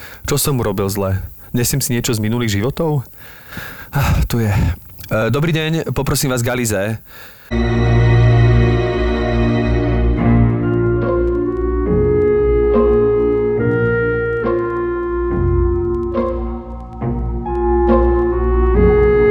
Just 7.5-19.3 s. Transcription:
Already playing: double bass section A#1, synth drone A#1, cello section A#2, viola section A#3 F#4, violin section D#5 A#6 B6
10.17 double bass section A#1, synth drone A#1, cello section A#2
10.60 clarinet F4, harp F6
11.02 viola section A#3, violin section C5 C#5
11.45 clarinet F#4
11.87 double bass section F1, cello section F2, clarinet G#4
12.74 viola section A#3, violin section C5 C#5
13.59 double bass section A#1, synth drone A#1, cello section A#2, clarinet A#4
14.44 viola section A#3, clarinet F4, violin section C5 C#5
15.31 double bass section F1, cello section F2
16.16 viola section A#3, violin section C5 C#5
17.02 synth drone A#1, double bass section A#1, cello section A#2
17.45 clarinet F4, harp G#5
17.89 viola section A#3, violin section C5 C#5
18.33 clarinet F#4
18.74 double bass section F1, cello section F2, clarinet G#4

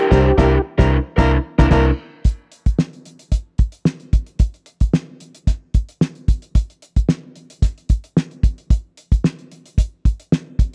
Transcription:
Already playing: tonewheel organ G4
0.00 overdriven electric guitar D4 E4 A#4
0.11 fingered electric bass C2, clav C3 G3, overdriven electric guitar D4 E4 C5, tenor saxophone A#4, kick, snare, crash
0.38 fingered electric bass C2, clav A#3 D4 E4, overdriven electric guitar D4 E4 A#4, tenor saxophone A#4, kick, snare
0.78 fingered electric bass C2, clav C3 G3, overdriven electric guitar D4 E4 A#4, tenor saxophone A#4, kick, snare
1.16 fingered electric bass C2, clav A#3 D4 E4, overdriven electric guitar D4 E4 A#4, tenor saxophone A#4, kick, snare
1.58 fingered electric bass C2, clav A#3 D4 E4, overdriven electric guitar D4 E4 A#4, tenor saxophone A#4, kick, snare
1.70 fingered electric bass C2, clav A#3 D4 E4, overdriven electric guitar D4 E4 A#4, tenor saxophone A#4, kick, snare, crash
2.25 kick, closed hi-hat
2.52 closed hi-hat
2.66 kick, closed hi-hat
2.79 snare
2.93 closed hi-hat
3.05 closed hi-hat
3.19 closed hi-hat
3.32 kick, closed hi-hat
3.58 kick, closed hi-hat
3.72 closed hi-hat
3.85 snare
4.00 closed hi-hat
4.13 kick, closed hi-hat
4.26 closed hi-hat
4.39 kick, closed hi-hat
4.54 closed hi-hat
4.66 closed hi-hat
4.80 kick, closed hi-hat
4.93 snare
5.20 closed hi-hat
5.35 closed hi-hat
5.47 kick, snare, closed hi-hat
5.74 kick, closed hi-hat
5.89 closed hi-hat
6.01 snare
6.15 closed hi-hat
6.28 kick, closed hi-hat
6.42 closed hi-hat
6.55 kick, closed hi-hat
6.70 closed hi-hat
6.82 closed hi-hat
6.96 kick, closed hi-hat
7.09 snare
7.36 closed hi-hat
7.50 closed hi-hat
7.62 kick, snare, closed hi-hat
7.78 closed hi-hat
7.89 kick, closed hi-hat
8.04 closed hi-hat
8.17 snare
8.31 closed hi-hat
8.43 kick, closed hi-hat
8.58 closed hi-hat
8.70 kick, closed hi-hat
8.97 closed hi-hat
9.12 kick, closed hi-hat
9.24 snare
9.39 closed hi-hat
9.52 closed hi-hat
9.66 closed hi-hat
9.78 kick, closed hi-hat
10.05 kick, closed hi-hat
10.20 closed hi-hat
10.32 snare
10.59 kick, closed hi-hat

